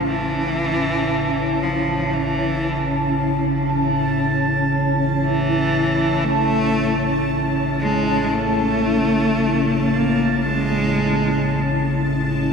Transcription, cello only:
0.06 E3
1.62 F3
2.13 E3
5.23 E3
6.24 A3
7.81 G#3
8.34 A3
9.93 A#3
10.44 G#3

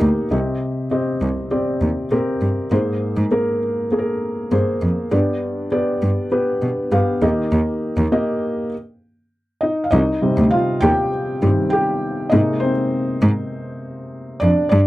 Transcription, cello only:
0.01 D2
0.31 C2
1.21 C2
1.81 D#2
2.11 A#2
2.41 G2
2.71 G#2
3.17 G#2
4.52 G2
4.82 F2
5.12 G2
6.02 G2
6.62 B2
6.92 G2
7.22 D#2
7.52 D#2
7.97 D#2
9.92 C2
10.37 D2
10.83 D#2
11.43 G2
12.32 G#2
13.22 G#2
14.42 F2
14.72 G2

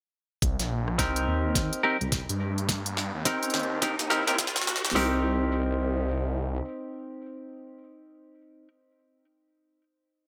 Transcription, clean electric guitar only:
0.98 C4 D#4 G4 A#4
1.83 C4 D#4 G4 A#4
3.25 C4 D#4 G4 A#4
3.82 C4 D#4 G4 A#4
4.10 C4 D#4 G4 A#4
4.27 C4 D#4 G4 A#4
4.95 C4 D#4 G4 A#4

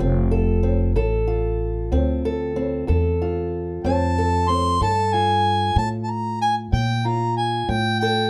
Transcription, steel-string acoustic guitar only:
Already playing: F4 A4
0.00 D2 C4
0.31 A4
0.63 C4
0.96 D2 A4
1.27 F4
1.92 D2 C4
2.25 A4
2.56 C4
2.87 D2 A4
3.22 F4
3.85 D2 C4
4.18 A4
4.49 C4
4.81 G2 A4
5.14 F4
5.77 G2
6.72 G2
7.05 F4
7.69 G2
8.02 A4

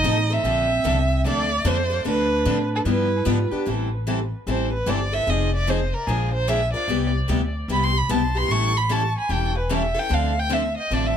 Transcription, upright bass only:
0.03 A1
0.43 A#1
0.85 C2
1.25 D2
1.64 F2
2.05 D2
2.46 A2
2.85 G2
3.26 G#2
3.52 muted upright bass stroke
3.67 A1
4.47 A1
4.86 G1
5.27 F1
6.07 A#1
6.88 C2
7.29 D2
7.68 C2
8.09 B1
8.49 A1
9.29 E1
10.10 D2
10.90 A1

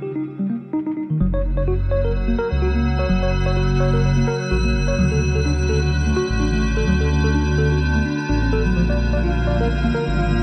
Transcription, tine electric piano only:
0.02 G4
0.16 D#4
0.39 G3
0.50 A#3
0.73 D#4
0.86 D#4
0.97 D#4
1.10 D#3
1.21 F#3
1.34 C#5
1.57 C#5
1.68 F#4
1.91 C#5
2.05 A#4
2.28 A#3
2.39 A#4
2.62 F#4
2.75 A#3
2.99 C#5
3.09 F#3
3.23 C#5
3.46 C#5
3.57 F#4
3.80 C#5
3.93 A#4
4.17 A#3
4.28 A#4
4.51 F#4
4.64 A#3
4.88 C#5
4.98 F#3
5.12 A4
5.35 A4
5.46 D4
5.69 A4
5.83 F#4
6.06 A3
6.17 F#4
6.40 D4
6.53 A3
6.77 A4
6.87 F#3
7.01 A4
7.24 A4
7.35 D4
7.58 A4
7.71 F#4
7.95 A3
8.05 D4
8.29 D4
8.42 C#4
8.53 A4
8.66 F#3
8.76 F3
8.90 D5
9.13 D5
9.24 F4
9.47 D5
9.60 A#4
9.84 A#3
9.94 A#4
10.18 F4
10.31 A#3

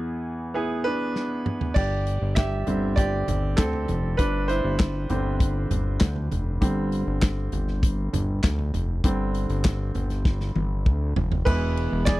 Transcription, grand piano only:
Already playing: E2 E3 B3 E4 G#4
0.54 B3 E4 G#4
0.84 D4 B4
1.74 G4 D5
2.35 G4 E5
2.66 D3 G3 C4
2.96 G4 D5
3.57 C4 A4
4.17 D4 B4
4.48 E4 C5
5.09 D3 G3 C4
6.61 D3 G3 C4
9.04 D3 G3 C4
11.45 E3 G#3 B3 E4 B4
12.05 G#4 D5

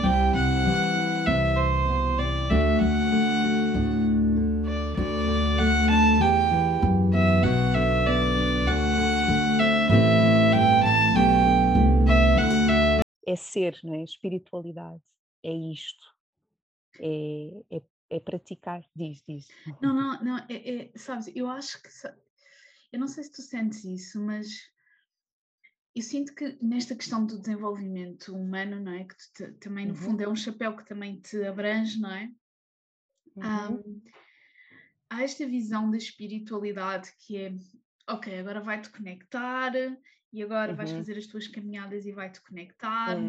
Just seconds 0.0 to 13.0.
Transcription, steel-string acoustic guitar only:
0.04 C3 G3 C4 E4
0.65 E3 G3
0.96 E4
1.27 C3
1.89 B2
2.19 C3
2.50 D2 A3 D4 F#4
3.12 D3 A3
3.44 F#4
3.74 A2 D4
4.36 D3
4.97 D2 F#4
5.28 D3
5.60 A3
5.90 D4
6.20 E2 G4
6.51 E3
7.13 B3
7.44 B2 F#4
7.75 D3
8.07 B3
8.37 D4
8.67 D2 F#4
8.98 D3
9.29 A3
9.60 C4
9.91 A2 E3 A3 C4 E4
10.22 E3
10.52 G2
10.83 A2
11.14 B2 D3 A3 B3 G4
11.45 D3
11.77 A3
12.08 B3
12.36 D2 E4
12.50 F#4
12.66 D3
12.98 A3

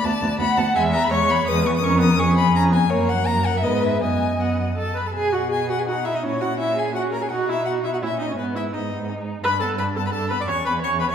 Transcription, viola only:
0.04 B3
0.22 B3
0.40 B3
0.57 B3
0.75 G#3
0.93 B3
1.11 G#3
1.29 B3
1.46 G#3
1.65 B3
1.82 C#4
1.99 B3
2.16 C#4
2.35 B3
2.53 C#4
2.71 B3
2.89 A#3
3.25 A#3
3.62 B3
4.00 B3
4.40 B3
4.77 A4
4.95 B4
5.06 A4
5.14 G#4
5.33 F#4
5.51 G#4
5.69 F#4
5.79 G#4
5.88 F#4
6.05 E4
6.14 D#4
6.23 C#4
6.41 F#4
6.59 E4
6.77 G#4
6.95 F#4
7.12 A#4
7.22 G#4
7.30 F#4
7.49 E4
7.66 F#4
7.85 E4
7.93 F#4
8.02 E4
8.20 D#4
8.29 C#4
8.37 B3
8.55 E4
8.73 D#4
9.44 B4
9.61 A4
9.78 B4
9.96 A4
10.06 B4
10.15 A4
10.31 B4
10.40 D5
10.48 C#5
10.66 B4
10.82 C#5
11.00 B4
11.08 C#5

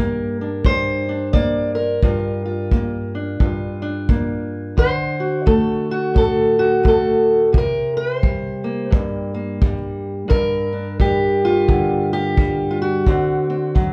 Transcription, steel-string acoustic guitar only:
Already playing: G2 A#3 A#4
0.41 D4
0.66 G2 C5
1.09 D4
1.33 A#3 D5
1.75 A#4
2.03 G2 F4
2.46 F4
2.73 A#3
3.15 D4
3.40 G2 F4
3.82 D4
4.10 A#3
4.77 D3 C5
5.20 F#4
5.46 A3 A4
5.91 F#4
6.14 A2 A4
6.59 F#4
6.83 A3
6.88 A4
7.53 C3
7.58 A#4
7.97 B4
8.17 C5
8.23 G3
8.64 A#3
8.87 G2 B4
9.00 A#4
9.34 A#3
9.62 G3
10.28 G2 A#4
10.73 D4
11.00 G3 G4
11.45 F4
11.68 D3
12.13 G4
12.39 G3
12.71 F4
12.82 F#4
13.08 D3 C4
13.50 C4
13.75 F#3

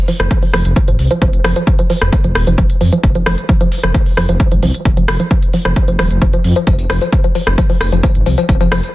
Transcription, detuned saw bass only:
0.20 F1
0.54 F1
0.65 F1
0.88 G#1
0.99 C2
1.22 F1
1.44 F1
2.02 F1
2.24 F1
2.35 D#1
2.47 F1
2.58 F1
2.81 F2
3.03 F1
3.26 F1
3.84 F1
4.17 F1
4.29 F1
4.52 G#1
4.63 C2
4.85 F1
5.08 F1
5.65 F1
5.88 F1
5.99 D#1
6.11 F1
6.22 F1
6.45 F2
6.67 F1
6.90 F1
7.47 F1
7.81 F1
7.92 F1
8.15 G#1
8.26 C2
8.49 F1
8.72 F1

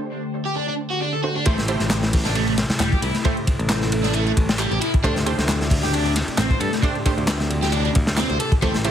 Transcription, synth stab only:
Already playing: A3 D4 G4 C5
1.23 A3 D4 G4 C5
1.46 A3 E4 G4 C5
1.68 A3 E4 G4 C5
3.25 A3 E4 G4 C5
5.04 A3 D4 G4 C5
5.26 A3 D4 G4 C5
6.83 A3 D4 G4 C5
7.06 A3 D4 G4 C5
8.62 A3 E4 G4 C5
8.85 A3 E4 G4 C5

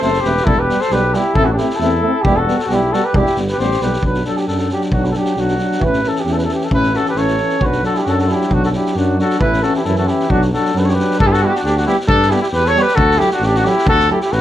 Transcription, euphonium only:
0.01 A3
0.25 A3
0.46 G3
0.69 G3
0.91 G3
1.14 G3
1.37 A3
1.58 A3
1.80 A3
2.02 A3
2.26 G3
2.47 G3
2.71 G3
2.93 G3
3.15 G3
3.39 G3
3.61 G3
3.82 G3
4.04 F#3
4.26 F#3
4.49 F#3
4.71 F#3
4.93 F#3
5.16 F#3
5.38 F#3
5.58 F#3
5.80 E3
6.04 E3
6.26 E3
6.47 E3
6.70 E3
6.93 E3
7.13 E3
7.38 E3
7.59 F#3
7.82 F#3
8.04 F#3
8.28 F#3
8.48 F#3
8.71 F#3
8.97 F#3
9.18 F#3
9.39 E3
9.62 E3
9.86 E3
10.09 E3
10.30 F#3
10.53 F#3
10.74 F#3
10.96 F#3
11.42 G3
11.86 G3
12.31 G3
12.76 G3
13.20 F#3
13.65 F#3
14.10 F#3

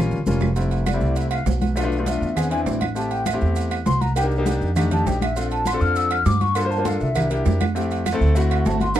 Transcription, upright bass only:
0.11 G1
0.27 F1
1.01 C2
1.46 B1
2.21 E2
2.66 A1
3.42 E2
3.87 C2
4.61 F2
5.06 A#1
5.81 F2
6.26 G2
7.01 C2
7.46 F2
8.21 D2
8.66 G1

